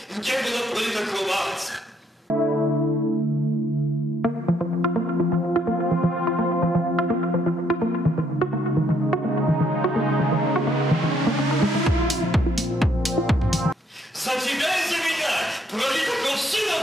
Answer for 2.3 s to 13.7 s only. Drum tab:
HH |----------------|----------------|----------------|----------------|
T2 |----------------|----------------|----------------|----------------|
BD |----------------|----------------|----------------|----------------|

HH |----------------|--o---o---o---o-|
T2 |----------------|-------------o--|
BD |----------------|o---o---o---o---|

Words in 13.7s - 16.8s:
за тебя и за меня пролита кровь Сына